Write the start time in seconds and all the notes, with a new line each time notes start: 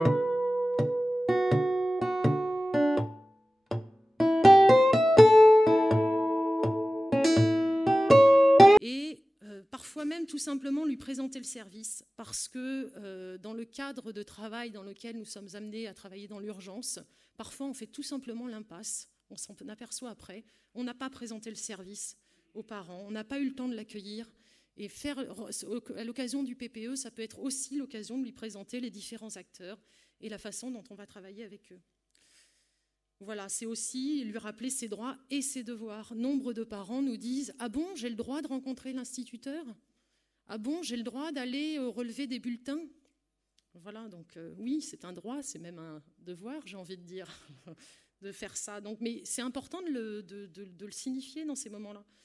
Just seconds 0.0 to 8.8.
Already playing: B4
0.05 D3
0.79 D3
1.29 F#4
1.51 D3
2.01 F#4
2.24 D3
2.74 D4
2.97 A2
3.71 A2
4.20 E4
4.44 A2 G4
4.69 C5
4.93 E5
5.17 A2 A4
5.67 E4
5.91 A2
6.63 A2
7.12 C#4
7.24 E4
7.36 A2
7.87 G4
8.10 A2 C#5
8.60 E4 G#4